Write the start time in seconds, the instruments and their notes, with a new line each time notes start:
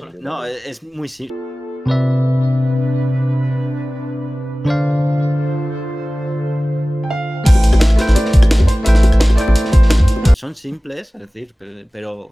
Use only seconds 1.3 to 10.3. Already playing: tine electric piano B3 F4 A4 D5 G5, analog synth pad F4 A4
1.86 tine electric piano C3 C4 B4, analog synth pad C3 D4 B4
1.90 tine electric piano D5 E5
4.65 tine electric piano D3 D4 C5, analog synth pad D3 F4 A4 C5
4.69 tine electric piano D5 F5
7.03 grand piano G5
7.10 grand piano F5
7.44 sub bass A1, tine electric piano A3 E4 B4, grand piano G5, kick, closed hi-hat, crash
7.48 tine electric piano C5 G5
7.55 high bongo
7.63 closed hi-hat
7.73 sub bass A1, cross-stick, high bongo
7.80 grand piano E5, snare, closed hi-hat
7.90 cross-stick
7.96 tine electric piano A3 E4 B4, snare, closed hi-hat, high bongo
8.00 tine electric piano C5 G5
8.08 sub bass A1, snare
8.15 grand piano D5, closed hi-hat, high bongo
8.25 snare
8.33 sub bass A1, kick, closed hi-hat
8.43 cross-stick, high bongo
8.51 snare, closed hi-hat
8.60 sub bass A2, kick, high bongo
8.67 grand piano C5, closed hi-hat
8.83 sub bass A1, tine electric piano A3 E4 B4, grand piano E5, closed hi-hat, high bongo
8.87 tine electric piano C5 G5
8.95 snare
9.03 closed hi-hat, high bongo
9.12 sub bass A1, cross-stick
9.19 grand piano C5, snare, closed hi-hat
9.30 cross-stick, high bongo
9.35 tine electric piano A3 E4 A4, grand piano D5, closed hi-hat
9.40 tine electric piano C5 G5
9.47 sub bass A1, high bongo
9.55 closed hi-hat
9.65 snare
9.72 sub bass A1, grand piano C5, kick, closed hi-hat, high bongo
9.82 snare
9.90 snare, closed hi-hat, high bongo
9.99 sub bass A2, kick
10.08 closed hi-hat
10.16 high bongo
10.23 sub bass B1, tine electric piano B3 G4 A4, grand piano B4, kick, closed hi-hat
10.27 tine electric piano D5 F5